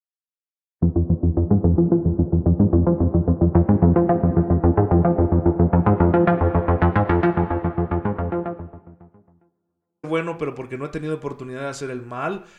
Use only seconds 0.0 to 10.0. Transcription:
0.82 0.89 F2 medium
0.96 1.03 F2 medium
1.09 1.14 F2 medium
1.23 1.30 F2 medium
1.37 1.44 F2 medium
1.51 1.57 G#2 loud
1.64 1.74 F2 loud
1.78 1.88 F3 medium
1.92 1.98 F3 medium
2.05 2.12 F2 medium
2.19 2.23 F2 medium
2.32 2.39 F2 medium
2.46 2.53 F2 loud
2.59 2.66 G#2 medium
2.73 2.83 F2 loud
2.87 2.94 F3 medium
3.00 3.07 F2 medium
3.14 3.21 F2 medium
3.28 3.32 F2 medium
3.41 3.48 F2 medium
3.55 3.62 F2 loud
3.69 3.76 G#2 medium
3.82 3.92 F2 loud
3.96 4.06 F3 medium
4.09 4.16 F3 medium
4.23 4.30 F2 medium
4.36 4.41 F2 medium
4.50 4.57 F2 medium
4.64 4.71 F2 loud
4.77 4.84 G#2 loud
4.91 5.02 F2 medium
5.05 5.12 F3 medium
5.18 5.25 F2 medium
5.32 5.39 F2 medium
5.46 5.50 F2 medium
5.59 5.66 F2 medium
5.73 5.80 F2 loud
5.86 5.94 G#2 loud
6.00 6.11 F2 medium
6.14 6.24 F3 medium
6.27 6.34 F3 medium
6.41 6.48 F2 medium
6.55 6.59 F2 medium
6.68 6.75 F2 medium
6.82 6.89 F2 loud
6.96 7.03 G#2 medium
7.09 7.20 F2 loud
7.23 7.30 F3 medium
7.37 7.44 F2 medium
7.50 7.57 F2 medium
7.64 7.68 F2 medium
7.77 7.85 F2 medium
7.91 7.98 F2 loud
8.05 8.12 G#2 loud
8.18 8.29 F2 loud
8.32 8.42 F3 medium
8.46 8.53 F3 medium
8.59 8.66 F2 medium
8.73 8.77 F2 medium
8.87 8.94 F2 medium
9.00 9.07 F2 loud
9.14 9.21 G#2 medium
9.28 9.38 F2 loud
9.41 9.48 F3 medium

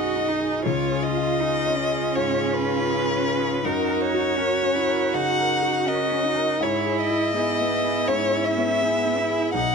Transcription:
0.00 0.67 F#2 soft
0.00 0.16 D#4 soft
0.00 0.61 D#4 soft
0.00 0.30 F#4 medium
0.00 0.67 F#4 soft
0.00 0.40 G#4 soft
0.00 0.64 D#5 medium
0.16 0.55 D#4 soft
0.28 0.65 D#4 medium
0.40 0.65 G#4 soft
0.65 2.11 C#2 medium
0.65 3.66 F4 medium
0.65 1.42 F4 medium
0.65 1.04 C#5 medium
0.92 1.31 G#4 soft
1.03 2.17 D#5 medium
1.15 1.55 F4 soft
1.40 1.77 D#4 medium
1.40 1.80 G#4 soft
1.66 2.05 C#4 soft
1.76 3.63 C#4 medium
1.91 2.30 G#4 soft
2.15 2.55 G#2 soft
2.15 2.54 C#5 medium
2.41 2.80 G#4 soft
2.53 3.66 B4 medium
2.66 3.05 F4 soft
2.90 3.29 G#4 soft
3.14 3.53 C#4 soft
3.40 3.64 G#4 soft
3.64 5.10 F#2 medium
3.64 4.38 D#4 medium
3.64 6.61 F#4 medium
3.64 4.02 A#4 medium
3.89 4.28 A#4 soft
4.00 5.15 C#5 medium
4.14 4.53 F#4 soft
4.37 4.76 C#4 medium
4.37 4.78 A#4 soft
4.62 5.04 C#4 soft
4.75 5.16 E4 medium
4.88 5.29 A#4 soft
5.14 5.53 C#3 soft
5.14 5.88 D#4 medium
5.14 5.89 F#5 medium
5.39 5.78 A#4 soft
5.62 6.02 F#4 soft
5.86 6.26 C#4 medium
5.86 6.26 A#4 soft
5.86 6.64 D#5 medium
6.11 6.51 C#4 soft
6.24 6.63 D#4 medium
6.35 6.61 A#4 soft
6.60 8.03 G#2 medium
6.60 9.50 E4 medium
6.60 7.36 E4 medium
6.60 6.99 C#5 medium
6.85 7.25 G#4 medium
7.00 8.09 D#5 medium
7.10 7.49 E4 soft
7.35 8.10 B3 medium
7.35 7.74 G#4 medium
7.60 7.99 B3 soft
7.84 8.23 G#4 soft
8.07 9.50 G#2 soft
8.07 8.84 C#4 medium
8.07 8.45 C#5 medium
8.31 8.71 E4 soft
8.44 9.53 E5 medium
8.57 8.96 B3 soft
8.82 9.20 B3 medium
8.82 9.20 G#4 medium
9.06 9.44 B3 soft
9.19 9.55 E4 medium
9.30 9.54 G#4 soft
9.53 9.74 B1 medium
9.53 9.74 D#4 medium
9.53 9.74 F#5 medium

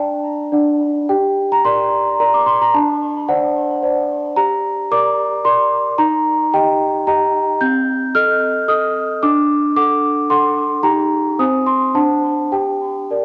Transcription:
0.00 0.52 D4 medium
0.00 0.48 D5 soft
0.00 0.48 G5 medium
0.00 0.81 A5 medium
0.52 1.07 D4 medium
0.52 1.05 D5 soft
0.52 1.06 F#5 soft
1.09 1.63 G4 medium
1.09 1.51 G5 medium
1.52 1.65 A#5 medium
1.65 2.16 A#4 soft
1.65 2.16 D5 medium
1.65 2.20 C6 loud
2.20 2.71 A#4 soft
2.20 2.71 D5 soft
2.20 2.33 A#5 medium
2.34 2.47 D6 medium
2.46 2.61 C6 loud
2.62 2.75 A#5 medium
2.74 3.28 D4 medium
2.74 3.29 A5 loud
3.29 3.79 C5 soft
3.29 3.79 D5 medium
3.29 4.37 F#5 loud
3.83 4.33 C5 soft
3.83 4.34 D5 soft
4.36 4.90 G4 medium
4.36 4.91 A#5 loud
4.91 5.41 A#4 medium
4.91 5.42 D5 medium
4.91 5.46 D6 loud
5.45 5.95 A#4 soft
5.45 5.95 D5 soft
5.45 5.99 C6 loud
5.98 6.52 D#4 medium
5.98 6.53 A#5 loud
6.54 7.03 G4 medium
6.54 7.03 D#5 medium
6.54 7.07 G5 loud
7.07 7.57 G4 medium
7.07 7.57 D#5 medium
7.07 7.61 A#5 loud
7.61 8.13 C4 medium
7.61 8.15 G6 loud
8.15 8.65 A4 medium
8.15 8.65 D#5 medium
8.15 8.69 F6 loud
8.68 9.18 A4 medium
8.68 9.19 D#5 medium
8.68 9.22 D#6 loud
9.23 9.75 D4 medium
9.23 9.75 D6 loud
9.76 10.26 A4 medium
9.76 10.26 F#5 medium
9.76 10.30 D6 loud
10.30 10.80 A4 medium
10.30 10.80 F#5 medium
10.30 10.57 C6 medium
10.83 11.37 D#4 medium
10.83 11.35 G4 medium
10.83 11.35 G5 medium
10.83 11.39 A#5 loud
11.39 11.94 C4 medium
11.39 11.92 C5 medium
11.39 11.92 G#5 soft
11.39 11.67 D#6 loud
11.66 11.95 C6 medium
11.95 12.50 D4 medium
11.95 12.48 C5 soft
11.95 12.49 F#5 soft
11.95 12.52 A5 medium
12.52 13.08 G4 soft
12.52 13.25 G5 medium
13.11 13.25 A#4 soft
13.11 13.25 D5 soft

